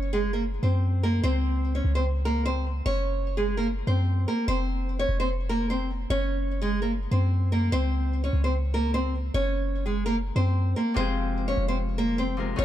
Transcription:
0.00 0.59 F#1 loud
0.00 0.10 C#4 medium
0.13 0.32 G#3 medium
0.13 0.32 G#4 medium
0.33 0.43 A#3 medium
0.33 0.42 A#4 medium
0.63 1.21 F#2 loud
0.63 1.01 C4 medium
0.63 1.01 C5 medium
1.03 1.23 A#3 medium
1.03 1.23 A#4 medium
1.24 1.82 C#2 loud
1.24 1.72 C4 loud
1.24 1.72 C5 loud
1.75 1.94 C#4 medium
1.75 1.94 C#5 medium
1.84 2.82 C#2 loud
1.95 2.05 C4 medium
1.95 2.04 C5 medium
2.25 2.45 A#3 medium
2.25 2.44 A#4 medium
2.46 2.65 C4 medium
2.46 2.65 C5 medium
2.86 3.83 F#1 loud
2.86 3.34 C#4 medium
2.86 3.34 C#5 loud
3.37 3.57 G#3 medium
3.37 3.56 G#4 medium
3.57 3.67 A#3 medium
3.57 3.66 A#4 medium
3.87 4.26 F#2 loud
3.87 4.26 C4 medium
3.87 4.25 C5 medium
4.28 4.47 A#3 medium
4.28 4.47 A#4 medium
4.48 5.06 F1 loud
4.48 4.97 C4 medium
4.48 4.96 C5 loud
4.99 5.19 C#4 medium
4.99 5.18 C#5 medium
5.09 6.06 F1 loud
5.20 5.29 C4 medium
5.20 5.29 C5 medium
5.49 5.69 A#3 medium
5.49 5.69 A#4 medium
5.70 5.89 C4 medium
5.70 5.89 C5 medium
6.10 7.07 F#1 loud
6.10 6.59 C#4 medium
6.10 6.58 C#5 loud
6.62 6.81 G#3 medium
6.62 6.81 G#4 medium
6.82 6.91 A#3 medium
6.82 6.91 A#4 medium
7.11 7.70 F#2 loud
7.11 7.50 C4 medium
7.11 7.50 C5 medium
7.52 7.72 A#3 medium
7.52 7.71 A#4 medium
7.72 8.31 C#2 loud
7.72 8.21 C4 loud
7.72 8.20 C5 loud
8.24 8.43 C#4 medium
8.24 8.43 C#5 medium
8.33 9.30 C#2 loud
8.44 8.53 C4 medium
8.44 8.53 C5 medium
8.74 8.93 A#3 medium
8.74 8.93 A#4 medium
8.94 9.14 C4 medium
8.94 9.13 C5 medium
9.34 10.32 F#1 loud
9.34 9.83 C#4 medium
9.34 9.83 C#5 loud
9.86 10.05 G#3 medium
9.86 10.05 G#4 medium
10.06 10.15 A#3 medium
10.06 10.15 A#4 medium
10.36 10.75 F#2 loud
10.36 10.74 C4 medium
10.36 10.74 C5 medium
10.76 10.96 A#3 medium
10.76 10.95 A#4 medium
10.94 11.55 F1 loud
10.94 12.36 C3 medium
10.94 12.36 F3 medium
10.94 12.37 G#3 medium
10.94 11.45 C4 medium
10.94 11.45 C5 loud
10.99 12.39 F4 medium
10.99 12.64 G#4 medium
11.48 11.67 C#4 medium
11.48 11.67 C#5 medium
11.57 12.55 F1 loud
11.68 11.78 C4 medium
11.68 11.77 C5 medium
11.98 12.18 A#3 medium
11.98 12.17 A#4 medium
12.18 12.38 C4 medium
12.18 12.37 C5 medium
12.37 12.64 C3 medium
12.37 12.64 F3 soft
12.37 12.64 G#3 soft
12.37 12.59 F4 soft
12.37 12.59 A#4 medium
12.56 12.64 F#1 loud
12.56 12.64 C#3 medium
12.56 12.64 F#3 medium
12.56 12.64 A#3 medium
12.56 12.64 C#4 medium
12.56 12.64 C#5 loud
12.60 12.64 F#4 medium

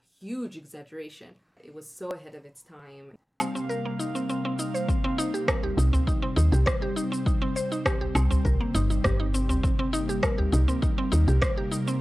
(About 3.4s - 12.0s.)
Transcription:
3.40 4.85 C3 medium
3.40 4.85 G3 medium
3.40 4.87 A#3 medium
3.40 3.54 C4 medium
3.40 4.90 F5 medium
3.40 low woodblock medium
3.40 shaker medium
3.55 3.68 C4 medium
3.55 shaker soft
3.69 3.84 A#4 medium
3.69 shaker soft
3.85 3.99 A#3 medium
3.99 4.13 D#4 medium
3.99 shaker medium
4.15 4.28 C4 medium
4.15 shaker soft
4.29 4.44 C4 medium
4.29 shaker soft
4.45 4.53 C4 medium
4.59 4.74 D#4 medium
4.59 shaker medium
4.74 4.87 C5 medium
4.74 shaker soft
4.88 12.01 C3 medium
4.88 12.01 G3 medium
4.88 5.02 C4 medium
4.88 9.63 C4 loud
4.88 kick loud
4.88 shaker soft
5.04 5.18 C4 loud
5.18 5.33 D#4 loud
5.18 shaker medium
5.34 5.47 G4 medium
5.34 shaker soft
5.48 5.62 A#4 loud
5.48 kick loud
5.48 cross-stick loud
5.48 low woodblock medium
5.48 shaker soft
5.63 5.76 G4 medium
5.63 udu medium
5.77 5.91 C2 loud
5.77 5.87 D#4 medium
5.77 shaker medium
5.93 6.06 C4 medium
5.93 udu medium
5.93 shaker soft
6.07 6.21 D#4 medium
6.07 kick medium
6.07 shaker soft
6.22 6.36 C4 loud
6.36 6.50 D#2 medium
6.36 6.51 D#4 loud
6.36 shaker medium
6.52 6.64 C2 loud
6.52 6.65 G4 medium
6.52 shaker soft
6.66 6.80 C5 loud
6.66 kick loud
6.66 cross-stick loud
6.66 shaker soft
6.82 6.95 G4 medium
6.96 7.05 D#4 medium
6.96 shaker medium
7.12 7.25 C4 medium
7.12 shaker soft
7.26 7.40 D#4 medium
7.26 kick loud
7.26 shaker soft
7.42 7.55 C4 loud
7.56 7.70 C5 medium
7.56 shaker medium
7.72 7.84 D#4 medium
7.72 shaker soft
7.86 8.00 G4 medium
7.86 kick loud
7.86 cross-stick loud
7.86 low woodblock medium
7.86 shaker soft
8.01 8.14 G4 medium
8.01 udu medium
8.15 8.28 C2 loud
8.15 8.29 C4 medium
8.15 low woodblock medium
8.15 shaker medium
8.31 8.43 C4 medium
8.31 udu medium
8.31 shaker soft
8.45 8.58 C2 medium
8.45 8.60 A#4 medium
8.45 kick loud
8.45 shaker soft
8.61 8.74 A#3 medium
8.75 9.00 G1 medium
8.75 8.89 D#4 loud
8.75 shaker medium
8.90 9.03 D#4 medium
8.90 shaker soft
9.04 10.20 G1 medium
9.04 9.19 G4 medium
9.04 kick loud
9.04 cross-stick loud
9.04 shaker soft
9.20 9.28 D#4 medium
9.34 9.48 C4 medium
9.34 shaker medium
9.49 9.62 C4 medium
9.49 udu medium
9.49 shaker soft
9.63 12.01 A#3 medium
9.63 9.78 C4 medium
9.63 kick loud
9.63 shaker soft
9.79 9.93 C4 loud
9.93 10.08 D#4 loud
9.93 shaker medium
10.09 10.22 G4 medium
10.09 shaker soft
10.23 10.37 A#4 loud
10.23 kick loud
10.23 cross-stick medium
10.23 low woodblock medium
10.23 shaker soft
10.38 10.51 G4 medium
10.38 udu medium
10.52 10.66 C2 loud
10.52 10.61 D#4 medium
10.52 shaker medium
10.68 10.81 C4 medium
10.68 udu loud
10.68 shaker soft
10.82 10.96 D#4 medium
10.82 kick loud
10.82 shaker soft
10.98 11.12 C4 loud
11.12 11.26 D#2 medium
11.12 11.27 D#4 loud
11.12 shaker medium
11.28 11.40 C2 loud
11.28 11.41 G4 medium
11.28 shaker soft
11.42 11.56 C5 loud
11.42 kick loud
11.42 cross-stick loud
11.42 shaker soft
11.57 11.70 G4 medium
11.71 11.80 D#4 medium
11.71 shaker medium
11.88 12.00 C4 medium
11.88 shaker soft

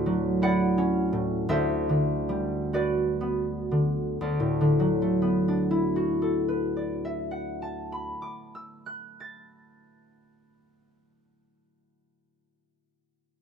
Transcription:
0.00 1.47 D2 medium
0.00 1.11 A2 soft
0.00 2.56 D4 soft
0.00 0.41 E4 soft
0.00 2.72 F#4 soft
0.00 3.24 A4 medium
0.00 0.42 D5 medium
0.00 1.20 E5 medium
0.06 3.96 F#3 soft
0.42 1.53 E4 soft
0.42 2.73 D5 medium
0.42 4.33 F#5 medium
0.78 1.52 C#4 soft
1.13 1.52 A2 soft
1.49 4.20 D2 soft
1.49 4.24 C5 soft
1.49 3.76 E5 medium
1.89 3.70 D3 soft
2.29 4.23 G3 soft
2.73 5.95 F#4 soft
2.73 6.47 B4 soft
2.73 4.20 D5 soft
3.21 5.21 B3 soft
3.71 4.24 D3 soft
4.21 8.11 D2 soft
4.21 6.75 D5 soft
4.40 8.30 A2 soft
4.61 8.51 D3 soft
4.80 8.49 F#3 soft
5.02 8.35 A3 soft
5.22 8.32 B3 soft
5.48 8.58 D4 soft
5.71 8.80 E4 soft
5.96 9.06 F#4 soft
6.22 9.32 A4 soft
6.48 9.58 B4 soft
6.76 9.86 D5 soft
7.05 10.15 E5 soft
7.31 10.41 F#5 soft
7.62 10.72 A5 soft
7.92 11.02 B5 soft
8.22 11.09 D6 soft
8.55 11.10 E6 soft
8.86 11.10 F#6 soft
9.20 11.10 A6 soft

